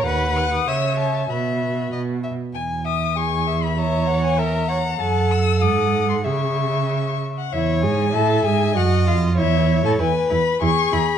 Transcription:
<<
  \new Staff \with { instrumentName = "Violin" } { \time 2/4 \key fis \dorian \tempo 4 = 97 b''8 fis'''16 dis'''16 e'''8 a''8 | b''4 r4 | gis''8 dis'''8 cis'''8. b''16 | ais''8. gis''16 ais''4 |
\key cis \minor a''8 e'''8 dis'''8. bis''16 | cis'''4. r16 fis''16 | e''8 gis''8 a''8 gis''8 | fis''8 eis''8 e''8. a''16 |
gis''8 b''8 cis'''8 b''8 | }
  \new Staff \with { instrumentName = "Violin" } { \time 2/4 \key fis \dorian fis''4 e''4 | e''4 dis''8 e''8 | gis''8 e''8 gis''8 e''8 | e''8 fis''8 e''8 fis''8 |
\key cis \minor fis''4 fis''4 | e''4. r8 | cis''4 e''4 | dis''4 cis''4 |
b'4 gis'4 | }
  \new Staff \with { instrumentName = "Viola" } { \time 2/4 \key fis \dorian b'4 cis''4 | fis'4. r8 | r4 gis'4 | cis''4 ais'8 cis''8 |
\key cis \minor a'2 | gis'4. r8 | e'8 gis'8 a'8 gis'8 | fis'8 eis'8 e'8. a'16 |
e'8 e'8 e'8 e'8 | }
  \new Staff \with { instrumentName = "Cello" } { \clef bass \time 2/4 \key fis \dorian dis,4 cis4 | b,4 b,8 r8 | e,2~ | e,2 |
\key cis \minor fis,4 gis,4 | cis4. r8 | e,8 gis,8 a,8 gis,8 | fis,8 eis,8 e,8. a,16 |
e,8 e,8 e,8 e,8 | }
>>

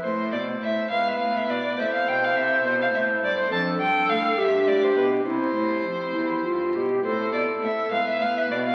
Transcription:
<<
  \new Staff \with { instrumentName = "Violin" } { \time 6/8 \key a \minor \tempo 4. = 69 c''8 d''8 e''8 f''16 e''16 f''16 e''16 d''8 | e''16 f''16 g''16 f''16 e''8 c''16 f''16 e''8 d''16 c''16 | \key c \major a''8 g''8 f''8 e''8 d''16 c''16 b'8 | c''2~ c''8 r8 |
\key a \minor c''8 d''8 e''8 f''16 e''16 f''16 e''16 d''16 f''16 | }
  \new Staff \with { instrumentName = "Flute" } { \time 6/8 \key a \minor r4. b'4. | c''2. | \key c \major a'4. g'4. | e'4. e'8 f'8 g'8 |
\key a \minor a'4. b'4. | }
  \new Staff \with { instrumentName = "Pipe organ" } { \time 6/8 \key a \minor <a e' c''>4. <b e' b'>4. | <c' e' a'>2. | \key c \major <c' d' a'>4. <d' g'>4. | <e' g'>2. |
\key a \minor <c' e' a'>4. <b e' b'>4. | }
  \new Staff \with { instrumentName = "Pipe organ" } { \clef bass \time 6/8 \key a \minor a,8 b,8 a,8 gis,8 a,8 b,8 | a,8 b,8 c8 b,8 a,8 g,8 | \key c \major f,8 g,8 a,8 g,8 a,8 b,8 | c8 a,8 f,8 e,8 g,8 b,8 |
\key a \minor a,8 b,8 a,8 gis,8 a,8 b,8 | }
  \new Staff \with { instrumentName = "Cello" } { \clef bass \time 6/8 \key a \minor a,8 b,8 a,8 gis,8 a,8 b,8 | a,8 b,8 c8 b,8 a,8 g,8 | \key c \major f,8 g,8 a,8 g,8 a,8 b,8 | c8 a,8 f,8 e,8 g,8 b,8 |
\key a \minor a,8 b,8 a,8 gis,8 a,8 b,8 | }
>>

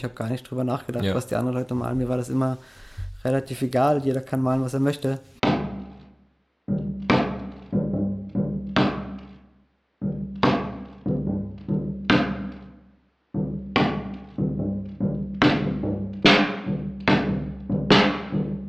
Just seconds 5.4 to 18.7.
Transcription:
\new DrumStaff \with { instrumentName = "Drums" } \drummode { \time 4/4 \tempo 4 = 72 <bd tomfh>4 r8 tomfh8 <bd tomfh>8. tomfh16 toml8 tomfh8 | <bd tomfh>4 r8 tomfh8 <bd tomfh>8. tomfh16 toml8 tomfh8 | <bd tomfh>4 r8 tomfh8 <bd tomfh>8. tomfh16 toml8 tomfh8 | <bd tomfh>16 tomfh16 toml8 sn8 tomfh8 <bd tomfh>16 tomfh8 tomfh16 <bd sn>8 tomfh8 | }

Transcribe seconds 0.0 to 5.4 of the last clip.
habe gar nicht drüber nachgedacht, Ja. was die anderen Leute malen. Mir war das immer relativ egal, jeder kann malen, was er möchte.